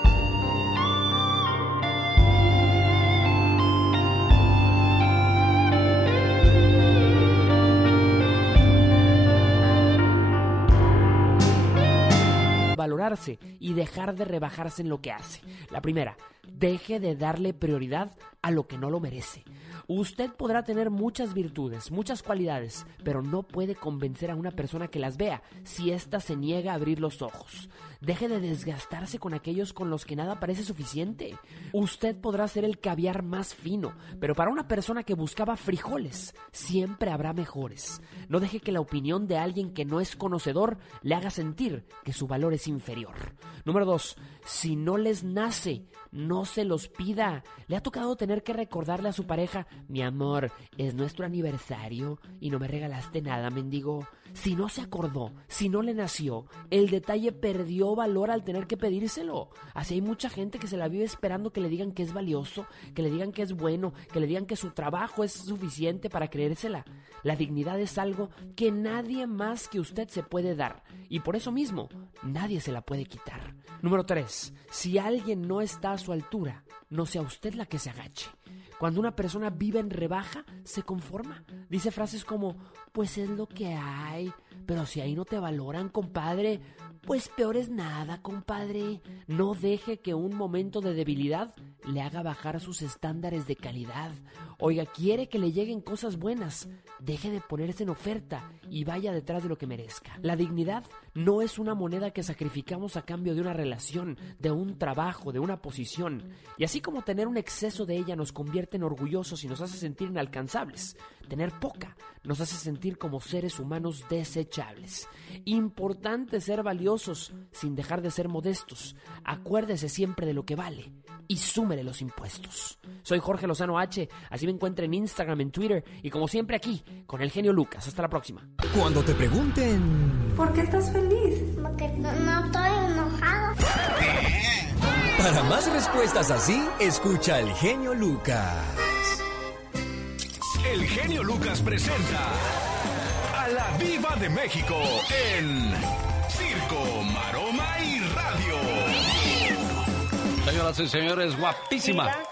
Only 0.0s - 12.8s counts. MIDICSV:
0, 0, Header, 1, 7, 480
1, 0, Start_track
1, 0, Tempo, 709220
1, 28, Time_signature, 3, 2, 24, 8
1, 8631, End_track
2, 0, Start_track
2, 0, Title_t, "Lead electric guitar"
2, 0, Program_c, 0, 29
2, 40, Note_on_c, 0, 82, 69
2, 518, Note_off_c, 0, 82, 0
2, 521, Note_on_c, 0, 86, 73
2, 1001, Note_off_c, 0, 86, 0
2, 1001, Note_on_c, 0, 84, 73
2, 1208, Note_off_c, 0, 84, 0
2, 1239, Note_on_c, 0, 77, 68
2, 2206, Note_on_c, 0, 81, 62
2, 2223, Note_off_c, 0, 77, 0
2, 2431, Note_off_c, 0, 81, 0
2, 2434, Note_on_c, 0, 84, 64
2, 2665, Note_off_c, 0, 84, 0
2, 2668, Note_on_c, 0, 82, 70
2, 2892, Note_off_c, 0, 82, 0
2, 2915, Note_on_c, 0, 81, 72
2, 3387, Note_on_c, 0, 79, 60
2, 3407, Note_off_c, 0, 81, 0
2, 3842, Note_off_c, 0, 79, 0
2, 3873, Note_on_c, 0, 74, 65
2, 4108, Note_off_c, 0, 74, 0
2, 4110, Note_on_c, 0, 72, 70
2, 4740, Note_off_c, 0, 72, 0
2, 4740, Note_on_c, 0, 70, 70
2, 5044, Note_off_c, 0, 70, 0
2, 5074, Note_on_c, 0, 74, 64
2, 5318, Note_on_c, 0, 70, 60
2, 5320, Note_off_c, 0, 74, 0
2, 5538, Note_off_c, 0, 70, 0
2, 5553, Note_on_c, 0, 72, 69
2, 5790, Note_off_c, 0, 72, 0
2, 5792, Note_on_c, 0, 74, 59
2, 6724, Note_off_c, 0, 74, 0
2, 7964, Note_on_c, 0, 75, 63
2, 8198, Note_on_c, 0, 77, 67
2, 8204, Note_off_c, 0, 75, 0
2, 8631, Note_off_c, 0, 77, 0
2, 8631, End_track
3, 0, Start_track
3, 0, Title_t, "Tine electric piano"
3, 0, Program_c, 1, 4
3, 1476, Note_on_c, 1, 65, 59
3, 1953, Note_off_c, 1, 65, 0
3, 1957, Note_on_c, 1, 63, 56
3, 2193, Note_off_c, 1, 63, 0
3, 2200, Note_on_c, 1, 62, 56
3, 2675, Note_off_c, 1, 62, 0
3, 2904, Note_on_c, 1, 60, 70
3, 3388, Note_off_c, 1, 60, 0
3, 3637, Note_on_c, 1, 62, 50
3, 3874, Note_off_c, 1, 62, 0
3, 3877, Note_on_c, 1, 63, 60
3, 4348, Note_on_c, 1, 65, 75
3, 4354, Note_off_c, 1, 63, 0
3, 4830, Note_off_c, 1, 65, 0
3, 4830, Note_on_c, 1, 63, 62
3, 5071, Note_off_c, 1, 63, 0
3, 5072, Note_on_c, 1, 62, 57
3, 5552, Note_off_c, 1, 62, 0
3, 5795, Note_on_c, 1, 60, 77
3, 6273, Note_off_c, 1, 60, 0
3, 6515, Note_on_c, 1, 62, 57
3, 6753, Note_off_c, 1, 62, 0
3, 6754, Note_on_c, 1, 65, 60
3, 7222, Note_off_c, 1, 65, 0
3, 7230, Note_on_c, 1, 65, 68
3, 7710, Note_off_c, 1, 65, 0
3, 7711, Note_on_c, 1, 63, 62
3, 7951, Note_off_c, 1, 63, 0
3, 7954, Note_on_c, 1, 50, 56
3, 8432, Note_off_c, 1, 50, 0
3, 8631, End_track
4, 0, Start_track
4, 0, Title_t, "Clean electric guitar"
4, 0, Program_c, 2, 27
4, 33, Note_on_c, 2, 43, 49
4, 285, Note_on_c, 2, 60, 47
4, 519, Note_on_c, 2, 62, 51
4, 751, Note_off_c, 2, 60, 0
4, 754, Note_on_c, 2, 60, 47
4, 990, Note_on_c, 2, 70, 50
4, 1232, Note_off_c, 2, 43, 0
4, 1232, Note_off_c, 2, 62, 0
4, 1240, Note_on_c, 2, 62, 48
4, 1470, Note_off_c, 2, 70, 0
4, 1471, Note_on_c, 2, 55, 53
4, 1475, Note_off_c, 2, 62, 0
4, 1704, Note_off_c, 2, 60, 0
4, 1707, Note_on_c, 2, 60, 47
4, 1949, Note_on_c, 2, 65, 44
4, 2181, Note_off_c, 2, 60, 0
4, 2189, Note_on_c, 2, 60, 50
4, 2661, Note_off_c, 2, 65, 0
4, 2669, Note_on_c, 2, 65, 52
4, 2671, Note_off_c, 2, 55, 0
4, 2914, Note_on_c, 2, 55, 53
4, 3143, Note_off_c, 2, 60, 0
4, 3151, Note_on_c, 2, 60, 49
4, 3387, Note_off_c, 2, 65, 0
4, 3395, Note_on_c, 2, 65, 52
4, 3621, Note_off_c, 2, 60, 0
4, 3630, Note_on_c, 2, 60, 51
4, 3872, Note_on_c, 2, 69, 54
4, 4104, Note_off_c, 2, 65, 0
4, 4113, Note_off_c, 2, 55, 0
4, 4113, Note_on_c, 2, 65, 50
4, 4350, Note_off_c, 2, 60, 0
4, 4351, Note_off_c, 2, 69, 0
4, 4352, Note_off_c, 2, 65, 0
4, 4354, Note_on_c, 2, 43, 53
4, 4591, Note_on_c, 2, 58, 52
4, 4834, Note_on_c, 2, 62, 49
4, 5067, Note_off_c, 2, 58, 0
4, 5075, Note_on_c, 2, 58, 58
4, 5309, Note_on_c, 2, 70, 52
4, 5543, Note_off_c, 2, 62, 0
4, 5551, Note_on_c, 2, 62, 55
4, 5553, Note_off_c, 2, 43, 0
4, 5790, Note_off_c, 2, 70, 0
4, 5791, Note_off_c, 2, 62, 0
4, 5792, Note_on_c, 2, 43, 50
4, 5793, Note_off_c, 2, 58, 0
4, 6030, Note_on_c, 2, 60, 56
4, 6271, Note_on_c, 2, 62, 53
4, 6509, Note_off_c, 2, 60, 0
4, 6517, Note_on_c, 2, 60, 59
4, 6759, Note_on_c, 2, 70, 60
4, 6982, Note_off_c, 2, 62, 0
4, 6990, Note_on_c, 2, 62, 59
4, 6991, Note_off_c, 2, 43, 0
4, 7229, Note_on_c, 2, 55, 50
4, 7230, Note_off_c, 2, 62, 0
4, 7234, Note_off_c, 2, 60, 0
4, 7235, Note_off_c, 2, 70, 0
4, 7467, Note_off_c, 2, 55, 0
4, 7475, Note_on_c, 2, 55, 48
4, 7709, Note_on_c, 2, 60, 56
4, 7948, Note_on_c, 2, 65, 54
4, 8188, Note_on_c, 2, 69, 60
4, 8421, Note_off_c, 2, 65, 0
4, 8429, Note_on_c, 2, 65, 53
4, 8631, Note_off_c, 2, 55, 0
4, 8631, Note_off_c, 2, 60, 0
4, 8631, Note_off_c, 2, 65, 0
4, 8631, Note_off_c, 2, 69, 0
4, 8631, End_track
5, 0, Start_track
5, 0, Title_t, "String section"
5, 0, Program_c, 3, 48
5, 0, Note_on_c, 3, 58, 45
5, 23, Note_on_c, 3, 43, 52
5, 25, Note_on_c, 3, 48, 45
5, 25, Note_on_c, 3, 53, 48
5, 27, Note_on_c, 3, 62, 58
5, 1449, Note_off_c, 3, 58, 0
5, 1453, Note_off_c, 3, 43, 0
5, 1455, Note_off_c, 3, 62, 0
5, 1471, Note_on_c, 3, 57, 49
5, 1474, Note_on_c, 3, 65, 61
5, 4322, Note_off_c, 3, 48, 0
5, 4322, Note_off_c, 3, 53, 0
5, 4324, Note_off_c, 3, 57, 0
5, 4326, Note_off_c, 3, 65, 0
5, 4345, Note_on_c, 3, 58, 53
5, 4345, Note_on_c, 3, 67, 64
5, 4351, Note_on_c, 3, 55, 48
5, 4352, Note_on_c, 3, 46, 60
5, 5774, Note_off_c, 3, 58, 0
5, 5774, Note_off_c, 3, 67, 0
5, 5777, Note_off_c, 3, 55, 0
5, 5806, Note_on_c, 3, 58, 50
5, 5812, Note_on_c, 3, 60, 50
5, 5812, Note_on_c, 3, 65, 62
5, 7205, Note_off_c, 3, 46, 0
5, 7218, Note_off_c, 3, 65, 0
5, 7222, Note_on_c, 3, 53, 47
5, 7224, Note_off_c, 3, 58, 0
5, 7226, Note_on_c, 3, 57, 47
5, 7226, Note_on_c, 3, 65, 61
5, 7227, Note_off_c, 3, 60, 0
5, 7229, Note_on_c, 3, 48, 56
5, 8631, Note_off_c, 3, 48, 0
5, 8631, Note_off_c, 3, 53, 0
5, 8631, Note_off_c, 3, 57, 0
5, 8631, Note_off_c, 3, 65, 0
5, 8631, End_track
6, 0, Start_track
6, 0, Title_t, "Fingered electric bass"
6, 0, Program_c, 4, 33
6, 1470, Note_on_c, 4, 31, 59
6, 2884, Note_off_c, 4, 31, 0
6, 2913, Note_on_c, 4, 31, 65
6, 4325, Note_off_c, 4, 31, 0
6, 4354, Note_on_c, 4, 31, 67
6, 5765, Note_off_c, 4, 31, 0
6, 5792, Note_on_c, 4, 31, 67
6, 7204, Note_off_c, 4, 31, 0
6, 7233, Note_on_c, 4, 31, 63
6, 8631, Note_off_c, 4, 31, 0
6, 8631, End_track
7, 0, Start_track
7, 0, Title_t, "Drums"
7, 28, Note_on_c, 9, 51, 46
7, 30, Note_on_c, 9, 36, 70
7, 96, Note_off_c, 9, 51, 0
7, 98, Note_off_c, 9, 36, 0
7, 271, Note_on_c, 9, 51, 42
7, 339, Note_off_c, 9, 51, 0
7, 509, Note_on_c, 9, 51, 40
7, 577, Note_off_c, 9, 51, 0
7, 991, Note_on_c, 9, 51, 51
7, 1059, Note_off_c, 9, 51, 0
7, 1470, Note_on_c, 9, 51, 43
7, 1471, Note_on_c, 9, 36, 83
7, 1537, Note_off_c, 9, 51, 0
7, 1538, Note_off_c, 9, 36, 0
7, 1709, Note_on_c, 9, 51, 43
7, 1776, Note_off_c, 9, 51, 0
7, 1949, Note_on_c, 9, 51, 40
7, 2017, Note_off_c, 9, 51, 0
7, 2430, Note_on_c, 9, 51, 48
7, 2498, Note_off_c, 9, 51, 0
7, 2911, Note_on_c, 9, 51, 42
7, 2913, Note_on_c, 9, 36, 83
7, 2978, Note_off_c, 9, 51, 0
7, 2981, Note_off_c, 9, 36, 0
7, 3155, Note_on_c, 9, 51, 44
7, 3223, Note_off_c, 9, 51, 0
7, 3393, Note_on_c, 9, 51, 37
7, 3460, Note_off_c, 9, 51, 0
7, 3874, Note_on_c, 9, 51, 47
7, 3941, Note_off_c, 9, 51, 0
7, 4353, Note_on_c, 9, 36, 76
7, 4357, Note_on_c, 9, 51, 45
7, 4421, Note_off_c, 9, 36, 0
7, 4424, Note_off_c, 9, 51, 0
7, 4599, Note_on_c, 9, 51, 43
7, 4666, Note_off_c, 9, 51, 0
7, 4839, Note_on_c, 9, 51, 41
7, 4906, Note_off_c, 9, 51, 0
7, 5313, Note_on_c, 9, 51, 52
7, 5381, Note_off_c, 9, 51, 0
7, 5792, Note_on_c, 9, 51, 48
7, 5793, Note_on_c, 9, 36, 83
7, 5860, Note_off_c, 9, 51, 0
7, 5861, Note_off_c, 9, 36, 0
7, 6034, Note_on_c, 9, 51, 43
7, 6102, Note_off_c, 9, 51, 0
7, 6274, Note_on_c, 9, 51, 44
7, 6341, Note_off_c, 9, 51, 0
7, 6754, Note_on_c, 9, 51, 46
7, 6821, Note_off_c, 9, 51, 0
7, 7232, Note_on_c, 9, 36, 83
7, 7233, Note_on_c, 9, 49, 70
7, 7300, Note_off_c, 9, 36, 0
7, 7300, Note_off_c, 9, 49, 0
7, 7713, Note_on_c, 9, 38, 57
7, 7713, Note_on_c, 9, 42, 41
7, 7781, Note_off_c, 9, 38, 0
7, 7781, Note_off_c, 9, 42, 0
7, 8190, Note_on_c, 9, 38, 68
7, 8190, Note_on_c, 9, 42, 49
7, 8257, Note_off_c, 9, 38, 0
7, 8257, Note_off_c, 9, 42, 0
7, 8631, End_track
0, 0, End_of_file